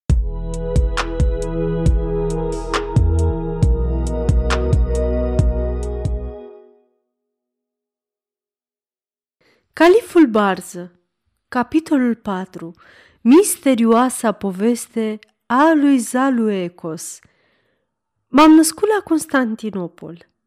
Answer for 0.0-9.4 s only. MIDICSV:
0, 0, Header, 1, 4, 480
1, 0, Start_track
1, 0, Key_signature, 5, "major"
1, 0, Tempo, 441176
1, 106, Time_signature, 4, 2, 24, 8
1, 10234, End_track
2, 0, Start_track
2, 0, Title_t, "Ambient pad"
2, 0, Program_c, 0, 92
2, 100, Note_on_c, 0, 52, 80
2, 101, Note_on_c, 0, 64, 72
2, 102, Note_on_c, 0, 68, 74
2, 102, Note_on_c, 0, 71, 89
2, 2004, Note_off_c, 0, 71, 0
2, 2026, Note_on_c, 0, 70, 87
2, 3904, Note_off_c, 0, 52, 0
2, 3905, Note_off_c, 0, 64, 0
2, 3905, Note_off_c, 0, 68, 0
2, 3926, Note_off_c, 0, 70, 0
2, 3943, Note_on_c, 0, 59, 77
2, 3943, Note_on_c, 0, 66, 74
2, 3943, Note_on_c, 0, 70, 70
2, 3943, Note_on_c, 0, 75, 87
2, 5845, Note_off_c, 0, 70, 0
2, 5862, Note_on_c, 0, 68, 74
2, 7745, Note_off_c, 0, 59, 0
2, 7746, Note_off_c, 0, 66, 0
2, 7746, Note_off_c, 0, 75, 0
2, 7764, Note_off_c, 0, 68, 0
2, 10234, End_track
3, 0, Start_track
3, 0, Title_t, "808-style bass"
3, 0, Program_c, 1, 38
3, 104, Note_on_c, 1, 28, 112
3, 796, Note_off_c, 1, 28, 0
3, 825, Note_on_c, 1, 28, 100
3, 1286, Note_off_c, 1, 28, 0
3, 1304, Note_on_c, 1, 27, 102
3, 1996, Note_off_c, 1, 27, 0
3, 2024, Note_on_c, 1, 28, 115
3, 3181, Note_off_c, 1, 28, 0
3, 3224, Note_on_c, 1, 40, 110
3, 3585, Note_on_c, 1, 27, 99
3, 3601, Note_off_c, 1, 40, 0
3, 3927, Note_off_c, 1, 27, 0
3, 3945, Note_on_c, 1, 35, 110
3, 4425, Note_on_c, 1, 34, 93
3, 4442, Note_off_c, 1, 35, 0
3, 4653, Note_off_c, 1, 34, 0
3, 4665, Note_on_c, 1, 35, 108
3, 5024, Note_on_c, 1, 37, 93
3, 5040, Note_off_c, 1, 35, 0
3, 5138, Note_off_c, 1, 37, 0
3, 5143, Note_on_c, 1, 35, 99
3, 5835, Note_off_c, 1, 35, 0
3, 5863, Note_on_c, 1, 35, 116
3, 6555, Note_off_c, 1, 35, 0
3, 6584, Note_on_c, 1, 35, 107
3, 6824, Note_off_c, 1, 35, 0
3, 10234, End_track
4, 0, Start_track
4, 0, Title_t, "Drums"
4, 105, Note_on_c, 9, 36, 118
4, 105, Note_on_c, 9, 42, 76
4, 214, Note_off_c, 9, 36, 0
4, 214, Note_off_c, 9, 42, 0
4, 585, Note_on_c, 9, 42, 74
4, 694, Note_off_c, 9, 42, 0
4, 825, Note_on_c, 9, 36, 98
4, 826, Note_on_c, 9, 42, 71
4, 934, Note_off_c, 9, 36, 0
4, 934, Note_off_c, 9, 42, 0
4, 1063, Note_on_c, 9, 42, 74
4, 1070, Note_on_c, 9, 39, 114
4, 1172, Note_off_c, 9, 42, 0
4, 1179, Note_off_c, 9, 39, 0
4, 1304, Note_on_c, 9, 36, 91
4, 1305, Note_on_c, 9, 42, 61
4, 1413, Note_off_c, 9, 36, 0
4, 1414, Note_off_c, 9, 42, 0
4, 1547, Note_on_c, 9, 42, 76
4, 1656, Note_off_c, 9, 42, 0
4, 2025, Note_on_c, 9, 36, 122
4, 2026, Note_on_c, 9, 42, 78
4, 2133, Note_off_c, 9, 36, 0
4, 2134, Note_off_c, 9, 42, 0
4, 2505, Note_on_c, 9, 42, 72
4, 2613, Note_off_c, 9, 42, 0
4, 2745, Note_on_c, 9, 46, 56
4, 2854, Note_off_c, 9, 46, 0
4, 2982, Note_on_c, 9, 42, 74
4, 2988, Note_on_c, 9, 39, 117
4, 3090, Note_off_c, 9, 42, 0
4, 3097, Note_off_c, 9, 39, 0
4, 3224, Note_on_c, 9, 36, 96
4, 3226, Note_on_c, 9, 42, 60
4, 3333, Note_off_c, 9, 36, 0
4, 3335, Note_off_c, 9, 42, 0
4, 3467, Note_on_c, 9, 42, 74
4, 3576, Note_off_c, 9, 42, 0
4, 3945, Note_on_c, 9, 36, 116
4, 3945, Note_on_c, 9, 42, 76
4, 4053, Note_off_c, 9, 36, 0
4, 4054, Note_off_c, 9, 42, 0
4, 4424, Note_on_c, 9, 42, 73
4, 4533, Note_off_c, 9, 42, 0
4, 4665, Note_on_c, 9, 36, 101
4, 4666, Note_on_c, 9, 42, 73
4, 4774, Note_off_c, 9, 36, 0
4, 4775, Note_off_c, 9, 42, 0
4, 4903, Note_on_c, 9, 42, 76
4, 4910, Note_on_c, 9, 39, 115
4, 5012, Note_off_c, 9, 42, 0
4, 5018, Note_off_c, 9, 39, 0
4, 5144, Note_on_c, 9, 36, 92
4, 5146, Note_on_c, 9, 42, 63
4, 5253, Note_off_c, 9, 36, 0
4, 5255, Note_off_c, 9, 42, 0
4, 5386, Note_on_c, 9, 42, 78
4, 5495, Note_off_c, 9, 42, 0
4, 5863, Note_on_c, 9, 36, 116
4, 5863, Note_on_c, 9, 42, 78
4, 5972, Note_off_c, 9, 36, 0
4, 5972, Note_off_c, 9, 42, 0
4, 6342, Note_on_c, 9, 42, 73
4, 6451, Note_off_c, 9, 42, 0
4, 6584, Note_on_c, 9, 36, 92
4, 6584, Note_on_c, 9, 42, 73
4, 6693, Note_off_c, 9, 36, 0
4, 6693, Note_off_c, 9, 42, 0
4, 10234, End_track
0, 0, End_of_file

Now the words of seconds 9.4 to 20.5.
Califul Barză Capitolul 4 Misterioasa poveste a lui Zaluecos M-am născut la Constantinopol.